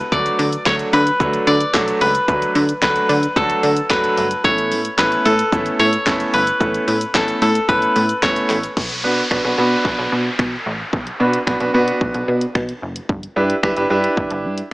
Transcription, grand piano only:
0.12 0.46 F#3 medium
0.12 0.46 A3 medium
0.12 0.46 D4 medium
0.12 0.46 F#4 medium
0.12 0.46 A4 medium
0.66 1.00 F#3 medium
0.66 1.00 A3 medium
0.66 1.00 D4 medium
0.66 1.00 F#4 medium
0.66 1.00 A4 medium
1.20 1.54 F#3 medium
1.20 1.54 A3 medium
1.20 1.54 D4 medium
1.20 1.54 F#4 medium
1.20 1.54 A4 medium
1.74 2.08 F#3 medium
1.74 2.08 A3 medium
1.74 2.08 D4 medium
1.74 2.08 F#4 medium
1.74 2.08 A4 loud
2.28 2.62 F#3 medium
2.28 2.62 A3 medium
2.28 2.62 D4 medium
2.28 2.62 F#4 medium
2.28 2.62 B4 medium
2.82 3.16 F#3 medium
2.82 3.16 A3 medium
2.82 3.16 D4 medium
2.82 3.16 F#4 medium
2.82 3.16 A4 medium
3.36 3.70 F#3 medium
3.36 3.70 A3 medium
3.36 3.70 D4 medium
3.36 3.70 F#4 medium
3.36 3.70 A4 medium
3.90 4.24 F#3 medium
3.90 4.24 A3 medium
3.90 4.24 D4 medium
3.90 4.24 F#4 medium
3.90 4.24 A4 loud
4.44 4.78 A3 medium
4.44 4.78 B3 medium
4.44 4.78 C#4 medium
4.44 4.78 E4 medium
4.44 4.78 A4 medium
4.98 5.32 A3 medium
4.98 5.32 B3 medium
4.98 5.32 C#4 medium
4.98 5.32 E4 medium
4.98 5.32 A4 medium
5.52 5.86 A3 medium
5.52 5.86 B3 medium
5.52 5.86 C#4 medium
5.52 5.86 E4 medium
5.52 5.86 A4 medium
6.06 6.40 A3 medium
6.06 6.40 B3 medium
6.06 6.40 C#4 medium
6.06 6.40 E4 medium
6.06 6.40 A4 loud
6.60 6.94 A3 medium
6.60 6.94 B3 medium
6.60 6.94 C#4 medium
6.60 6.94 E4 medium
6.60 6.94 A4 medium
7.14 7.48 A3 medium
7.14 7.48 B3 medium
7.14 7.48 C#4 medium
7.14 7.48 E4 medium
7.14 7.48 A4 medium
7.68 8.02 A3 medium
7.68 8.02 B3 medium
7.68 8.02 C#4 medium
7.68 8.02 E4 medium
7.68 8.03 A4 medium
8.22 8.56 A3 loud
8.22 8.56 B3 medium
8.22 8.56 C#4 medium
8.22 8.57 E4 medium
8.22 8.57 A4 loud
9.04 9.21 B3 medium
9.04 9.21 D4 medium
9.04 9.21 F#4 medium
9.04 9.21 B4 medium
9.31 9.39 B3 medium
9.31 9.39 D4 medium
9.31 9.39 F#4 medium
9.31 9.39 B4 loud
9.44 9.53 B3 medium
9.44 9.53 D4 medium
9.44 9.53 F#4 medium
9.44 9.53 B4 medium
9.58 10.25 B3 loud
9.58 10.25 D4 medium
9.58 10.25 F#4 medium
9.58 10.26 B4 loud
11.20 11.37 B3 medium
11.20 11.37 D4 medium
11.20 11.37 F#4 medium
11.20 11.37 B4 medium
11.47 11.55 B3 medium
11.47 11.55 D4 medium
11.47 11.56 F#4 medium
11.47 11.56 B4 loud
11.60 11.69 B3 medium
11.60 11.69 D4 medium
11.60 11.69 F#4 medium
11.60 11.69 B4 loud
11.74 12.41 B3 loud
11.74 12.42 D4 medium
11.74 12.42 F#4 medium
11.74 12.42 B4 loud
13.36 13.53 D4 medium
13.36 13.53 E4 medium
13.36 13.53 G4 medium
13.36 13.53 B4 loud
13.63 13.72 D4 medium
13.63 13.72 E4 medium
13.63 13.72 G4 medium
13.63 13.72 B4 loud
13.76 13.85 D4 medium
13.76 13.85 E4 medium
13.76 13.85 G4 medium
13.76 13.85 B4 loud
13.90 14.58 D4 loud
13.90 14.58 E4 medium
13.90 14.58 G4 medium
13.90 14.58 B4 loud

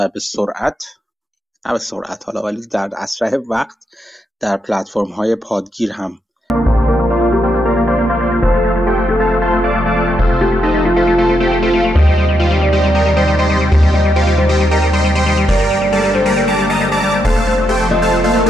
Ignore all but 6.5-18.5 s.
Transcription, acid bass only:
6.55 6.62 A#3 medium
6.66 6.73 A#3 medium
6.77 6.85 A#3 medium
6.88 6.96 A#3 medium
6.99 7.07 A#3 medium
7.10 7.18 A#3 medium
7.21 7.29 A#3 medium
7.32 7.40 A#3 medium
7.43 7.51 A#3 medium
7.54 7.62 A#3 medium
7.65 7.73 A#3 medium
7.76 7.84 A#3 medium
7.87 7.95 A#3 medium
7.98 8.06 A#3 medium
8.09 8.17 A#3 medium
8.21 8.28 A#3 medium
8.31 8.39 A#3 medium
8.43 8.50 A3 medium
8.54 8.61 A3 medium
8.65 8.72 A3 medium
8.76 8.83 A3 medium
8.87 8.94 A3 medium
8.98 9.05 A3 medium
9.09 9.16 A3 medium
9.20 9.27 A3 medium
9.31 9.38 A3 medium
9.42 9.49 A3 medium
9.53 9.60 A3 medium
9.64 9.71 A3 medium
9.75 9.82 A3 medium
9.86 9.93 A3 medium
9.97 10.04 A3 medium
10.08 10.15 A3 medium
10.19 10.26 A3 medium
10.30 10.37 A3 medium
10.41 10.48 A3 medium
10.52 10.59 A3 medium
10.63 10.71 A3 medium
10.74 10.82 A3 medium
10.85 10.93 A3 medium
10.96 11.04 A3 medium
11.07 11.15 A3 medium
11.18 11.26 A3 medium
11.29 11.37 A3 medium
11.40 11.48 A3 medium
11.51 11.59 A3 medium
11.62 11.70 A3 medium
11.73 11.81 A3 medium
11.84 11.92 A3 medium
11.95 12.03 G3 medium
12.06 12.14 G3 medium
12.17 12.25 G3 medium
12.28 12.36 G3 medium
12.39 12.47 G3 medium
12.50 12.58 G3 medium
12.62 12.69 G3 medium
12.73 12.80 G3 medium
12.84 12.91 G3 medium
12.95 13.02 G3 medium
13.06 13.13 G3 medium
13.17 13.24 G3 medium
13.28 13.35 G3 medium
13.39 13.46 G3 medium
13.50 13.57 G3 medium
13.61 13.68 G3 medium
13.72 13.79 G3 medium
13.83 13.90 G3 medium
13.94 14.01 G3 medium
14.05 14.12 G3 medium
14.16 14.23 G3 medium
14.27 14.35 G3 medium
14.38 14.46 G3 medium
14.49 14.57 G3 medium
14.60 14.68 G3 medium
14.71 14.79 G3 medium
14.82 14.90 G3 medium
14.93 15.01 G3 medium
15.04 15.12 G3 medium
15.15 15.23 G3 medium
15.26 15.34 G3 medium
15.37 15.45 G3 medium
15.48 15.56 G3 medium
15.59 15.67 G3 medium
15.70 15.78 G3 medium
15.81 15.89 G3 medium
15.92 16.00 G3 medium
16.04 16.11 G3 medium
16.15 16.22 G3 medium
16.26 16.33 G3 medium
16.37 16.44 G3 medium
16.48 16.55 G3 medium
16.59 16.66 G3 medium
16.70 16.77 G3 medium
16.81 16.88 G3 medium
16.92 16.99 G3 medium
17.03 17.10 G3 medium
17.14 17.21 G3 medium
17.25 17.32 A3 medium
17.36 17.43 A3 medium
17.47 17.54 A3 medium
17.58 17.65 A3 medium
17.69 17.76 A3 medium
17.80 17.87 A3 medium
17.91 17.98 A3 medium
18.02 18.09 A3 medium
18.13 18.21 A3 medium
18.24 18.32 A3 medium
18.35 18.43 A3 medium
18.46 18.50 A3 medium

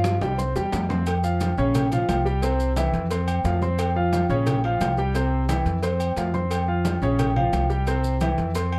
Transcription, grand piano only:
0.00 0.16 F3 medium
0.00 0.16 F4 medium
0.00 0.16 F5 medium
0.21 0.35 G3 medium
0.21 0.35 G4 medium
0.21 0.36 G5 medium
0.38 0.52 C4 medium
0.38 0.52 C5 medium
0.38 0.53 C6 medium
0.56 0.84 G3 medium
0.56 0.84 G4 medium
0.56 0.84 G5 medium
0.89 1.03 C4 medium
0.89 1.03 C5 medium
0.89 1.04 C6 medium
1.23 1.51 F3 medium
1.23 1.52 F4 medium
1.23 1.52 F5 medium
1.58 1.86 C#3 medium
1.58 1.86 C#4 medium
1.58 1.86 C#5 medium
1.92 2.20 F3 medium
1.92 2.20 F4 medium
1.92 2.20 F5 medium
2.25 2.39 G3 medium
2.25 2.40 G4 medium
2.25 2.40 G5 medium
2.43 2.71 C3 medium
2.43 2.71 C4 medium
2.43 2.71 C5 medium
2.77 3.05 E3 medium
2.77 3.05 E4 medium
2.77 3.05 E5 medium
3.11 3.39 C4 medium
3.11 3.39 C5 medium
3.11 3.39 C6 medium
3.45 3.58 F3 medium
3.45 3.59 F4 medium
3.45 3.59 F5 medium
3.62 3.90 C4 medium
3.62 3.90 C5 medium
3.62 3.90 C6 medium
3.96 4.23 F3 medium
3.96 4.24 F4 medium
3.96 4.24 F5 medium
4.30 4.57 C#3 medium
4.30 4.58 C#4 medium
4.30 4.58 C#5 loud
4.64 4.92 F3 medium
4.64 4.92 F4 medium
4.64 4.92 F5 medium
4.98 5.12 G3 medium
4.98 5.12 G4 medium
4.98 5.12 G5 medium
5.15 5.43 C3 medium
5.15 5.43 C4 medium
5.15 5.43 C5 medium
5.50 5.77 E3 medium
5.50 5.77 E4 medium
5.50 5.77 E5 medium
5.83 6.11 C4 medium
5.83 6.11 C5 medium
5.83 6.11 C6 medium
6.17 6.31 F3 medium
6.17 6.31 F4 medium
6.17 6.31 F5 medium
6.34 6.62 C4 medium
6.34 6.62 C5 medium
6.34 6.62 C6 medium
6.68 6.96 F3 medium
6.68 6.96 F4 medium
6.68 6.96 F5 medium
7.02 7.30 C#3 loud
7.02 7.30 C#4 medium
7.02 7.31 C#5 medium
7.36 7.64 F3 medium
7.36 7.64 F4 medium
7.36 7.64 F5 medium
7.70 7.84 G3 medium
7.70 7.84 G4 medium
7.70 7.84 G5 medium
7.87 8.15 C3 medium
7.87 8.15 C4 medium
7.87 8.16 C5 medium
8.21 8.49 E3 medium
8.21 8.50 E4 medium
8.21 8.50 E5 medium
8.55 8.79 C4 medium
8.55 8.79 C5 medium
8.55 8.79 C6 medium

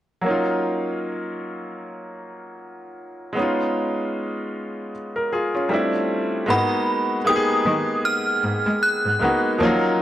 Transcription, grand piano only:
0.21 3.31 F#3 medium
0.21 3.32 A#3 medium
0.26 3.33 C#4 medium
0.26 3.34 D#4 medium
0.31 3.36 F4 medium
3.33 5.65 G#3 medium
3.33 5.66 B3 medium
3.37 4.90 C#4 medium
3.37 4.91 D#4 medium
3.42 4.92 F4 medium
5.16 5.31 A#4 medium
5.32 5.53 F4 medium
5.32 5.54 G#4 medium
5.54 5.92 C#4 soft
5.54 5.91 F4 medium
5.69 6.48 G3 medium
5.69 6.48 A3 medium
5.69 6.49 C4 medium
5.69 6.50 D4 medium
5.74 6.50 E4 medium
6.46 7.16 G#3 medium
6.46 7.16 A#3 medium
6.46 7.17 B3 medium
6.46 7.17 D#4 medium
6.51 7.18 F#4 medium
7.25 8.61 G#3 medium
7.25 8.62 A#3 medium
7.25 8.62 B3 medium
7.25 8.63 D#4 medium
7.29 7.35 G4 medium
7.36 8.67 G#4 medium
9.19 9.55 G#3 medium
9.19 9.55 A#3 medium
9.19 9.56 B3 medium
9.19 9.56 D#4 medium
9.24 9.57 F#4 medium
9.58 9.67 F3 medium
9.58 10.02 A#3 medium
9.58 10.02 C#4 medium
9.58 10.02 D#4 medium
9.63 10.02 F#3 medium
9.63 10.02 F4 medium

